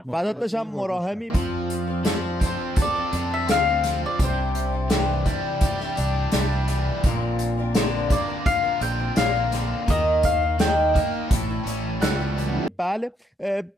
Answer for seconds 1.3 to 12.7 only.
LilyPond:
<<
  \new Staff \with { instrumentName = "Mandolin" } { \time 4/4 \key f \major \tempo 4 = 84 r4. c''8 d''8. e''16 f''8. d''16 | c''2.~ c''8 r8 | r4. d''8 f''8 g''8 f''4 | ees''8 f''8 g''4. r8 ges''4 | }
  \new Staff \with { instrumentName = "Twelve-string acoustic guitar" } { \time 4/4 \key f \major <f c' d' a'>8. <c' d' a'>16 <f c' d' a'>8 <f c' d' a'>16 <c' d' a'>8 <c' d' a'>16 <f c' d' a'>16 <c' d' a'>16 <f c' d' a'>16 <c' d' a'>16 <f c' d' a'>8 | <c g d' e' g'>8. <d' e' g'>16 <c g d' e' g'>8 <g d' e' g'>8. <d' e' g'>16 <g d' e' g'>8 <c g d' e' g'>16 <d' e' g'>16 <g d' e' g'>8 | <bes, d f c' d' bes'>8. <f c' d' bes'>16 <bes, d f c' d' bes'>8 <f c' d' bes'>16 <f c' d' bes'>8 <f c' d' bes'>16 <f c' d' bes'>16 <f c' d' bes'>16 <bes, d f c' d' bes'>16 <f c' d' bes'>16 <f c' d' bes'>8 | <ees g bes ees' bes'>8. <bes ees' bes'>16 <ees g bes ees' bes'>8 <g bes ees' bes'>16 <bes ees' bes'>16 <a, e g cis' e' a'>16 <g cis' e' a'>16 <g cis' e' a'>8 <a, e g cis' e' a'>16 <g cis' e' a'>16 <g cis' e' a'>8 | }
  \new Staff \with { instrumentName = "Overdriven electric guitar" } { \clef bass \time 4/4 \key f \major f4 f8 c'8 a'8 d'8 c'8 f8 | c4 e8 g8 g'8 d'8 g8 e8 | bes,4 d8 bes8 f'8 c'8 bes8 d8 | ees4 ees8 bes8 a,8 cis'8 g8 e8 | }
  \new Staff \with { instrumentName = "Fingered electric bass" } { \clef bass \time 4/4 \key f \major f,2 r8 f,8 d,4 | c,2 r8 c,8 c,4 | bes,,2 r8 bes,,8 bes,,4 | ees,2 a,,8 a,,8 cis,4 | }
  \new DrumStaff \with { instrumentName = "Drums" } \drummode { \time 4/4 <hh bd>8 hh8 <hh sn>8 <hh bd>8 <hh bd>8 hh8 <hh sn>8 <hh sn>8 | <hh bd>8 hh8 <hh sn>8 <hh bd>8 <hh bd>16 sn16 hh8 <hh sn>8 hh8 | <hh bd>8 hh8 <hh sn>8 <hh bd>8 <hh bd>8 hh8 <hh sn>8 <hh sn>8 | <hh bd>8 <hh bd>8 <hh sn>8 <hh bd>8 <hh bd>8 hh8 <hh sn>8 hh8 | }
>>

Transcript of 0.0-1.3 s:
بعدت بشم مراهمی.